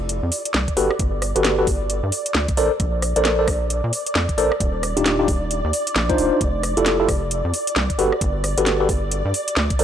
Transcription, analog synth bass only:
0.00 0.21 F1 medium
0.23 0.31 F2 medium
0.54 0.67 C2 medium
0.77 0.89 G1 medium
0.99 1.33 G1 loud
1.36 1.66 G1 medium
1.67 2.01 G1 medium
2.03 2.11 G2 medium
2.35 2.47 D2 medium
2.57 2.70 A#1 medium
2.80 3.14 A#1 loud
3.16 3.46 A#1 medium
3.48 3.81 A#1 medium
3.84 3.92 A#2 medium
4.15 4.28 F2 medium
4.38 4.50 A#1 medium
4.60 4.94 D#1 loud
4.97 5.27 D#1 medium
5.28 5.62 D#1 medium
5.64 5.72 D#2 medium
5.96 6.16 A#1 loud
6.18 6.30 D#1 medium
6.41 6.75 F1 loud
6.77 7.07 F1 medium
7.08 7.42 F1 medium
7.45 7.53 F2 medium
7.76 7.88 C2 medium
7.99 8.11 G1 medium
8.21 8.55 G1 loud
8.58 8.87 G1 medium
8.89 9.23 G1 medium
9.25 9.33 G2 medium
9.57 9.69 D2 medium
9.79 9.84 A#1 medium

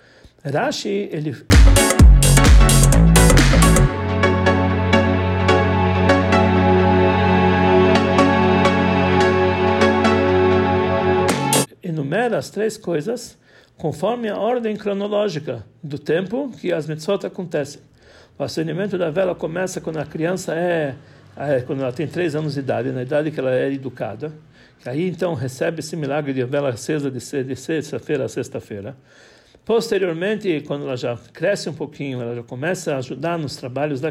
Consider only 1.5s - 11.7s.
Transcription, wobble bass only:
1.50 1.75 F#2 loud
1.99 2.44 F#1 loud
2.92 3.28 A1 medium
3.30 3.51 F#1 loud
3.53 3.74 A1 loud
3.76 3.84 F#1 loud
11.30 11.66 F#1 medium

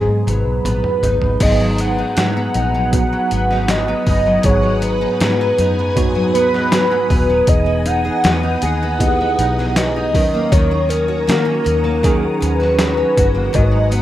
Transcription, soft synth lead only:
0.00 0.26 G#4 medium
0.28 1.44 B4 loud
1.42 1.82 D#5 loud
1.81 2.56 F#5 loud
2.57 3.71 F#5 loud
3.70 4.07 D#5 loud
4.08 4.47 D#5 loud
4.45 4.84 C#5 loud
4.83 6.33 B4 loud
6.34 7.50 B4 loud
7.49 7.87 D#5 medium
7.86 8.62 F#5 loud
8.63 9.79 F#5 loud
9.77 10.53 D#5 loud
10.52 10.91 C#5 loud
10.90 12.43 A#4 loud
12.42 13.57 B4 loud
13.55 13.95 D#5 medium
13.94 14.02 F#5 loud

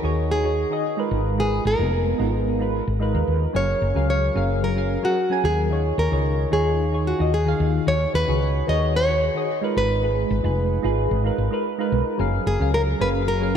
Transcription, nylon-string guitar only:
0.00 0.31 A#4 loud
0.31 1.39 G#4 medium
1.40 1.67 G#4 loud
1.67 2.39 A#4 medium
2.39 2.70 G#4 medium
3.56 4.09 C#5 medium
4.10 4.64 C#5 medium
4.64 5.02 A#4 medium
5.05 5.46 F#4 medium
5.45 5.99 G#4 medium
5.99 6.53 A#4 medium
6.53 7.03 G#4 medium
7.07 7.32 F#4 medium
7.34 7.72 G#4 medium
7.88 8.15 C#5 loud
8.15 8.69 B4 loud
8.69 8.96 D#5 medium
8.96 9.77 C#5 loud
9.78 11.89 B4 medium
12.47 12.72 G#4 medium
12.74 12.81 A#4 loud
13.01 13.09 B4 medium
13.28 13.53 A#4 loud

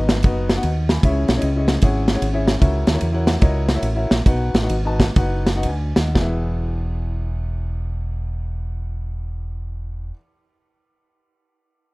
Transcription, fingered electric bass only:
0.00 0.24 G#1 medium
0.24 0.58 F#1 loud
0.64 0.97 D#2 medium
1.04 1.25 C#2 loud
1.29 1.41 B1 medium
1.43 1.76 C#2 medium
1.82 2.16 G#1 loud
2.22 2.56 G#1 medium
2.62 2.83 C#2 loud
2.87 2.99 D#2 medium
3.02 3.36 E2 medium
3.42 3.77 C#2 loud
3.83 4.06 A1 loud
4.11 4.24 A#1 medium
4.26 4.50 B1 loud
4.54 4.67 A1 medium
4.70 5.09 G#1 loud
5.16 5.66 F#1 loud
5.64 5.92 D2 medium
5.97 6.13 D#2 medium
6.16 10.11 E1 loud

